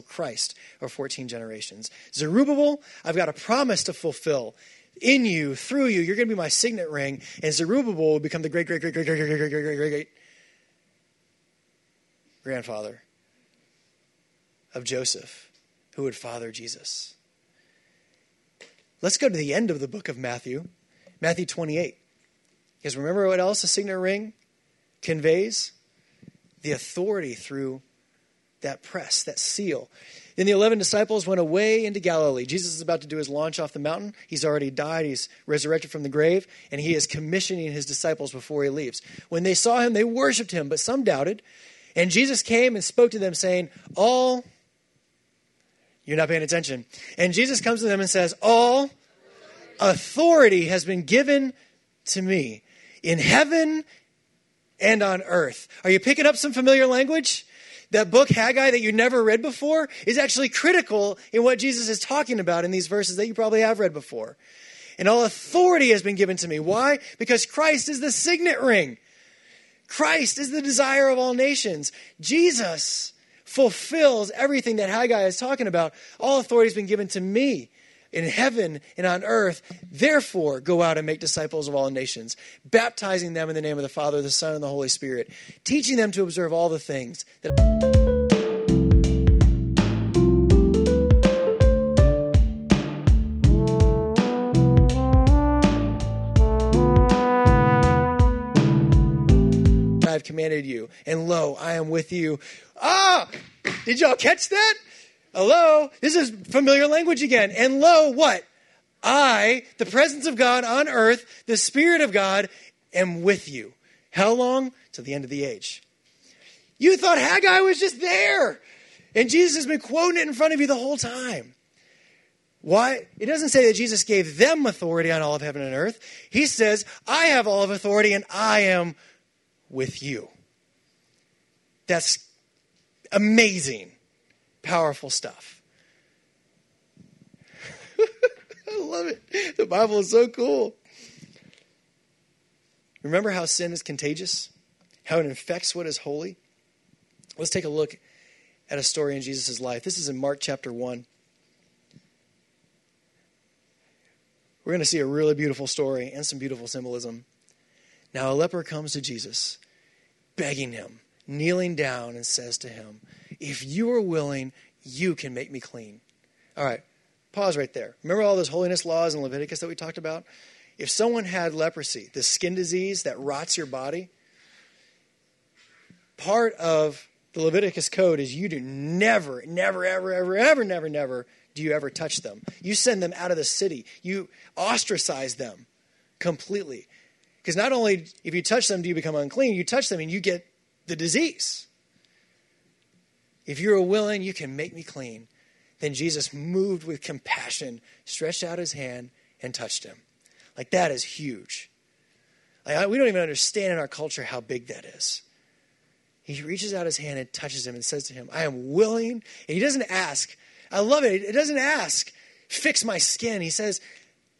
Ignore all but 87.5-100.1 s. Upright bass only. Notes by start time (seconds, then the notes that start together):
87.58 D2
88.69 C2
89.41 B1
89.78 A1
90.14 C2
90.51 D2
91.61 D2
91.98 D3
92.35 D2
92.71 D3
93.07 D2
93.44 D2
94.54 C2
95.27 B1
95.64 A1
96.00 A1
96.36 B1
97.47 A1
97.83 E2
98.20 D2
99.29 A1